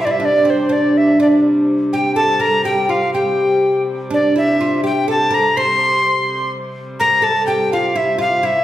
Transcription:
Already playing: hurdy-gurdy C3 G3
0.01 recorder E5
0.05 oud E4, recorder D5
0.11 recorder E5
0.20 oud D4
0.25 recorder D5
0.45 oud C4
0.50 recorder C5
0.69 oud D4, recorder D5
0.97 recorder E5
1.19 hurdy-gurdy C3 G3, oud D4, recorder D5
1.93 oud G4, recorder G5
2.16 oud A4, recorder A5
2.40 oud A#4, recorder A#5
2.65 oud G4, recorder G5
2.89 oud F4, recorder F5
3.14 oud G4, recorder G5
4.10 oud D4, recorder D5
4.36 oud E4, recorder E5
4.61 oud F4
4.84 oud G4, recorder G5
5.08 oud A4, recorder A5
5.31 oud A#4, recorder A#5
5.57 oud C5, recorder C6
7.00 hurdy-gurdy C3 G3, oud A#4, recorder A#5
7.22 oud A4, recorder A5
7.47 oud G4, recorder G5
7.72 oud F4, recorder F5
7.95 oud E4, recorder E5
8.18 oud F4, recorder F5
8.43 oud E4, recorder E5

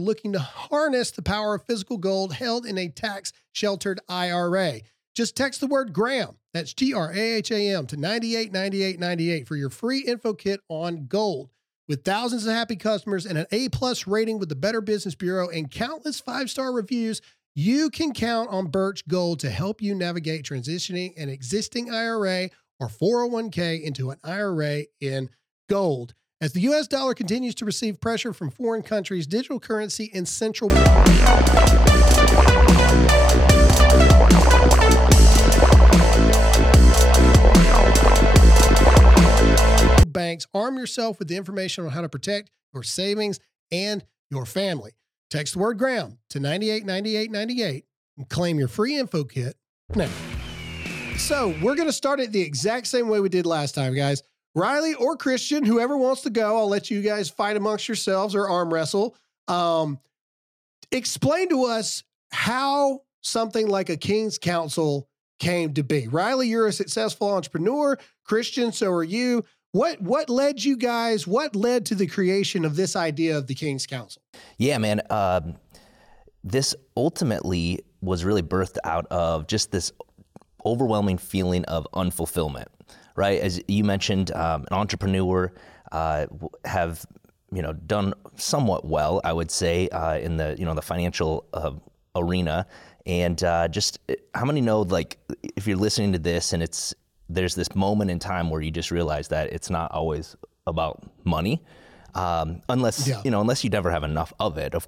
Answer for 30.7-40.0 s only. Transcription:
Already playing: wobble bass C2, supersaw synth D3 F#3 B3
30.76 synth pluck E5
30.86 kick, closed hi-hat
30.96 wobble bass F#1
31.06 snare, closed hi-hat, crash
31.26 synth pluck F#5, closed hi-hat
31.37 wobble bass B1
31.47 closed hi-hat, crash
31.57 wobble bass A1, synth pluck E5
31.67 wobble bass A1, kick, open hi-hat
31.87 wobble bass B1, synth pluck D5, kick, closed hi-hat, crash
32.07 wobble bass B1, closed hi-hat
32.11 closed hi-hat
32.14 wobble bass A1, synth pluck D5, closed hi-hat
32.28 closed hi-hat, crash
32.38 wobble bass C2
32.48 synth pluck B4, kick, closed hi-hat
32.68 snare, closed hi-hat, crash
32.78 wobble bass B1, synth pluck B4
32.89 closed hi-hat
33.09 synth pluck D5, closed hi-hat, crash
33.29 open hi-hat
33.39 wobble bass C2
33.49 synth pluck D5, kick, closed hi-hat, crash
33.70 kick, closed hi-hat
33.73 closed hi-hat
33.76 synth pluck D5, closed hi-hat
33.90 closed hi-hat, crash
34.00 synth pluck E5
34.10 kick, open hi-hat
34.20 wobble bass A1
34.31 snare, closed hi-hat, crash
34.41 wobble bass B1, closed hi-hat
34.51 synth pluck B4, closed hi-hat
34.61 wobble bass B1
34.71 wobble bass B1, closed hi-hat, crash
34.81 wobble bass B1, synth pluck A4
34.91 open hi-hat
35.11 wobble bass A1, supersaw synth A3 A4 B4 C5 E5, kick, closed hi-hat, crash
35.32 wobble bass A1, closed hi-hat
35.35 closed hi-hat
35.39 wobble bass G1, closed hi-hat
35.52 closed hi-hat, crash
35.62 wobble bass B1
35.72 kick, closed hi-hat
35.93 snare, closed hi-hat, crash
36.03 wobble bass A1
36.13 closed hi-hat
36.33 closed hi-hat, crash
36.53 open hi-hat
36.64 wobble bass B1
36.74 kick, closed hi-hat, crash
36.94 closed hi-hat
36.97 closed hi-hat
37.01 closed hi-hat
37.14 closed hi-hat, crash
37.35 kick, closed hi-hat
37.45 wobble bass E1
37.55 snare, closed hi-hat, crash
37.75 closed hi-hat
37.85 wobble bass A1
37.95 closed hi-hat, crash
38.06 wobble bass G1
38.16 wobble bass G1, open hi-hat
38.36 wobble bass A1, kick, closed hi-hat, crash
38.56 wobble bass A1, closed hi-hat
38.60 closed hi-hat
38.63 wobble bass G1, closed hi-hat
38.76 closed hi-hat, crash
38.87 wobble bass B1
38.97 kick, closed hi-hat
39.17 snare, closed hi-hat, crash
39.27 wobble bass A1
39.37 closed hi-hat
39.57 closed hi-hat, crash
39.78 open hi-hat
39.88 wobble bass B1
39.98 kick, closed hi-hat, crash

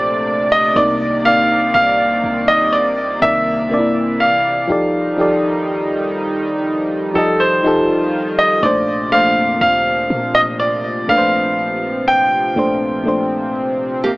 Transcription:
Already playing: 808-style bass A#1, fm electric piano A#2 A3 D4 C5, analog synth pad A#2 C3 A3 D5, grand piano D5
0.52 grand piano D#5
0.74 808-style bass C2, fm electric piano C3 A#3 D#4, analog synth pad D#3 A#3, grand piano D5
0.78 fm electric piano D5
1.23 fm electric piano C3 A#3 D#4, grand piano F5
1.28 fm electric piano D5
1.74 808-style bass C2, grand piano F5
2.24 808-style bass C2
2.48 grand piano D#5
2.73 grand piano D5
3.20 808-style bass C2, fm electric piano C3 D#3 A#3, grand piano E5
3.25 fm electric piano D5
3.69 fm electric piano C3 A#3 D4, analog synth pad E3
3.74 fm electric piano D5
3.79 fm electric piano E4
4.20 grand piano F5
4.68 808-style bass F1, analog synth pad D#3 F3 G3 D#4, fm electric piano F3 D#4 G4 A4
4.72 fm electric piano D5
5.17 fm electric piano F3 D#4 G4 A4
5.21 fm electric piano D5
5.92 808-style bass C2
7.14 808-style bass F1, fm electric piano F3 D#4 G4 A4, grand piano A4
7.18 fm electric piano D#5
7.40 grand piano C5
7.63 analog synth pad D#3 F4, fm electric piano F3 D#4 G4
7.67 fm electric piano A4
8.39 grand piano D#5
8.61 808-style bass A#1, fm electric piano A#2 A3 D4, analog synth pad A#2 C3, grand piano D5
8.66 fm electric piano C5
9.10 fm electric piano A#2 A3 D4, grand piano F5
9.15 fm electric piano C5
9.37 808-style bass F2
9.61 808-style bass D2, grand piano F5
10.10 808-style bass A#2
10.35 grand piano D#5
10.60 grand piano D5
11.07 808-style bass A#1, fm electric piano A#2 A3 D4, grand piano F5
11.11 fm electric piano B4
11.18 fm electric piano C5
12.08 grand piano G5
12.55 808-style bass A#1, fm electric piano A#2 A3 D4, analog synth pad C4
12.59 fm electric piano C5
13.04 fm electric piano A#2 A3 D4
13.08 fm electric piano C5
14.04 nylon-string guitar A#3 G4

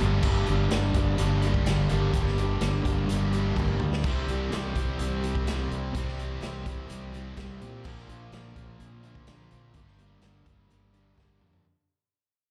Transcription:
0.00 fingered electric bass G1, steel-string acoustic guitar G2 D3 G3 A#3 D4 G4, closed hi-hat
0.23 fingered electric bass G1, overdriven electric guitar G2, kick, crash
0.46 fingered electric bass G1, steel-string acoustic guitar G3 A#3 D4 G4, closed hi-hat
0.70 fingered electric bass G1, steel-string acoustic guitar G2 D3 G3 A#3 D4 G4, snare, closed hi-hat
0.94 fingered electric bass G1, steel-string acoustic guitar G3 A#3 D4 G4, kick, closed hi-hat
1.17 fingered electric bass G1, distorted electric guitar G2 D3, steel-string acoustic guitar G3 A#3 D4 G4, closed hi-hat
1.42 distorted electric guitar G2 D3, overdriven electric guitar D3, steel-string acoustic guitar G3 A#3 D4 G4, closed hi-hat
1.54 kick
1.66 fingered electric bass G1, steel-string acoustic guitar G2 D3 G3 A#3 D4 G4, snare, closed hi-hat
1.88 fingered electric bass G1, distorted electric guitar G2 D3 G3 A#3 D4 G4, overdriven electric guitar A#3, closed hi-hat
2.13 fingered electric bass G1, steel-string acoustic guitar G2 D3 G3 A#3 D4 G4, kick, closed hi-hat
2.27 snare
2.37 overdriven electric guitar G3, steel-string acoustic guitar A#3 D4 G4, closed hi-hat
2.41 steel-string acoustic guitar G3
2.61 fingered electric bass G1, steel-string acoustic guitar G2 D3 G3 A#3 D4 G4, snare, closed hi-hat
2.85 fingered electric bass G1, steel-string acoustic guitar G3 A#3 D4 G4, kick, closed hi-hat
3.07 fingered electric bass G1, distorted electric guitar G2 D3, steel-string acoustic guitar G3 A#3, closed hi-hat
3.12 steel-string acoustic guitar D4 G4
3.32 distorted electric guitar G2 D3, overdriven electric guitar D3, steel-string acoustic guitar G3 A#3 D4 G4, closed hi-hat
3.56 fingered electric bass G1, steel-string acoustic guitar G2 D3 G3 A#3 D4 G4, kick, high tom
3.68 mid tom
3.80 fingered electric bass D2, overdriven electric guitar A#3, mid tom
3.93 snare
4.04 fingered electric bass C2, steel-string acoustic guitar C3 G3 C4 E4 G4, distorted electric guitar E3, kick, crash
4.28 fingered electric bass C2, overdriven electric guitar G3, steel-string acoustic guitar C4 E4 G4, closed hi-hat
4.52 fingered electric bass C2, steel-string acoustic guitar C3 G3 C4 E4 G4, snare, closed hi-hat
4.76 fingered electric bass C2, steel-string acoustic guitar C4 E4 G4, kick, closed hi-hat
4.98 fingered electric bass C2, steel-string acoustic guitar G3 C4 E4 G4, closed hi-hat
5.21 overdriven electric guitar C3, distorted electric guitar C3 E3 G3, steel-string acoustic guitar C4 E4 G4, closed hi-hat
5.35 kick
5.46 fingered electric bass C2, steel-string acoustic guitar C3 G3 C4 E4 G4, distorted electric guitar E3, snare, closed hi-hat
5.70 fingered electric bass C2, overdriven electric guitar C4, closed hi-hat
5.94 fingered electric bass C2, steel-string acoustic guitar C3 G3 C4 E4 G4, distorted electric guitar E3, kick, closed hi-hat
6.08 snare
6.17 overdriven electric guitar G3, steel-string acoustic guitar C4 E4 G4, closed hi-hat
6.41 fingered electric bass C2, steel-string acoustic guitar C3 G3 C4 E4 G4, snare, closed hi-hat
6.65 fingered electric bass C2, steel-string acoustic guitar C4 E4 G4, kick, closed hi-hat
6.88 fingered electric bass C2, steel-string acoustic guitar G3 C4 E4 G4, closed hi-hat
7.13 overdriven electric guitar C3, distorted electric guitar C3 E3 G3, steel-string acoustic guitar C4 E4 G4, closed hi-hat
7.36 fingered electric bass C2, steel-string acoustic guitar C3 G3 C4 E4 G4, distorted electric guitar E3, kick, snare, closed hi-hat
7.61 fingered electric bass A#2, overdriven electric guitar C4, closed hi-hat
7.84 fingered electric bass A#1, steel-string acoustic guitar A#2 D3 F3 C4 D4 A#4, distorted electric guitar A#3 F4, kick, crash
7.98 snare
8.07 fingered electric bass A#1, steel-string acoustic guitar F3 C4 D4 A#4, closed hi-hat
8.32 fingered electric bass A#1, steel-string acoustic guitar A#2 D3 F3 C4 D4 A#4, snare, closed hi-hat
8.55 fingered electric bass A#1, steel-string acoustic guitar F3 C4 D4 A#4, kick, closed hi-hat
8.80 fingered electric bass A#1, steel-string acoustic guitar F3 C4 D4 A#4, closed hi-hat
9.03 distorted electric guitar A#2 A#3 F4, overdriven electric guitar D3, steel-string acoustic guitar F3 C4 D4 A#4, closed hi-hat
9.15 kick
9.27 fingered electric bass A#1, steel-string acoustic guitar A#2 D3 F3 C4 D4 A#4, distorted electric guitar A#3 F4, snare, closed hi-hat
9.51 fingered electric bass A#1, overdriven electric guitar C4, closed hi-hat
9.74 fingered electric bass G1, steel-string acoustic guitar G2 D3 G3 A#3 D4 A#4, distorted electric guitar G4, kick, closed hi-hat
9.87 snare
9.98 steel-string acoustic guitar G3 A#3 D4 A#4, closed hi-hat
10.21 fingered electric bass G1, steel-string acoustic guitar G2 D3 G3 A#3 D4 A#4, snare, closed hi-hat
10.46 fingered electric bass G1, steel-string acoustic guitar G3 A#3 D4 A#4, kick, closed hi-hat
10.70 fingered electric bass G1, steel-string acoustic guitar G3 A#3 D4 A#4, closed hi-hat
10.93 distorted electric guitar G2 D3 G4, overdriven electric guitar D3, steel-string acoustic guitar G3 A#3 D4 A#4, closed hi-hat
11.17 fingered electric bass G1, steel-string acoustic guitar G2 D3 G3 A#3 D4 A#4, distorted electric guitar G4, kick, snare
11.41 fingered electric bass F2, overdriven electric guitar A#3, mid tom
11.53 floor tom

